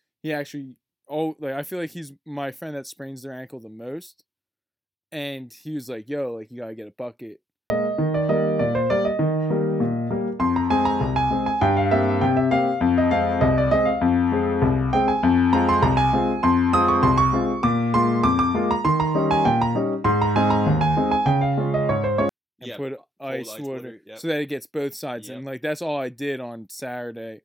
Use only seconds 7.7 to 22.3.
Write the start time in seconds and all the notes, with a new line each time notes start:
Already playing: G#3 D#5
7.70 A#3 A#4
7.98 D#3
8.14 D5
8.29 G3 A#3 A#4 D#5
8.59 A#2 D5
8.75 C5
8.90 G3 A#3 A#4 D5
9.05 D#5
9.19 D#3
9.50 G3 A#3 A#4
9.80 A#2
10.10 G3 A#3 A#4
10.39 F2 C6
10.56 A#5
10.70 G#3 C4 G#4 G#5
10.85 A#5
11.01 C2
11.16 G#5
11.31 G#3 C4 G#4
11.46 G#5
11.61 G2 G5
11.77 F5
11.91 A#3 C4 G4 E5
12.21 C3 G5
12.37 E5
12.51 A#3 C4 G4 F5
12.81 F2
12.98 D#5
13.11 G#3 C4 G#4 F5
13.41 C2 D#5
13.58 D5
13.71 G#3 C4 G#4 D#5
13.85 F5
14.01 F2
14.32 G#3 C4 G#4
14.62 C2
14.93 G#3 C4 G#4 G5
15.08 G#5
15.23 F2
15.53 G#3 C4 F4 A#5
15.69 C6
15.82 C2 A#5
15.97 G#5
16.13 G#3 C4 F4
16.43 F2 C6
16.73 G#3 C4 F4 D#6
16.88 C#6
17.03 C2 C6
17.18 C#6
17.33 G#3 C4 F4
17.63 A#2 D6
17.94 G#3 A#3 F4 C6
18.23 F2 D6
18.39 D6
18.54 G#3 A#3 F4
18.71 A#5
18.85 D#3 C6
19.00 A#5
19.15 G3 C#4 D#4
19.31 G#5
19.45 A#2 G5
19.62 A#5
19.75 G3 C#4 D#4
20.04 G#2 C6
20.22 A#5
20.36 G#3 C4 D#4 G#5
20.50 A#5
20.66 D#2
20.81 G#5
20.97 G#3 C4 D#4
21.11 G#5
21.26 C#3 G5
21.41 F5
21.57 G#3 C#4 F4
21.74 D#5
21.89 G#2 C#5
22.04 C5
22.18 G#3 C#4 F4 C#5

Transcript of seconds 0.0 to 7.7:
He actually oh like I feel like he's my friend that sprains their ankle the most. And he was like, "Yo, like you gotta get a bucket